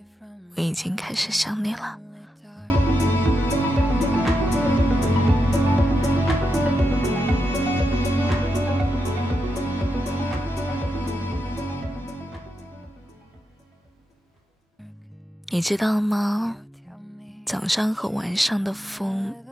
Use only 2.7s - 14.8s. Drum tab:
SH |-x-x-x-x|-x-x-x-x|-x-x-x-x|-x-x-x-x|
CP |------x-|------x-|------x-|------x-|
BD |o-o-o-o-|o-o-o-o-|o-o-o-o-|o-o-o-o-|

SH |-x-x-x-x|-x-x-x-x|
CP |------x-|------x-|
BD |o-o-o-o-|o-o-o-o-|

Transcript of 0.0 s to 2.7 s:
我已经开始想你了，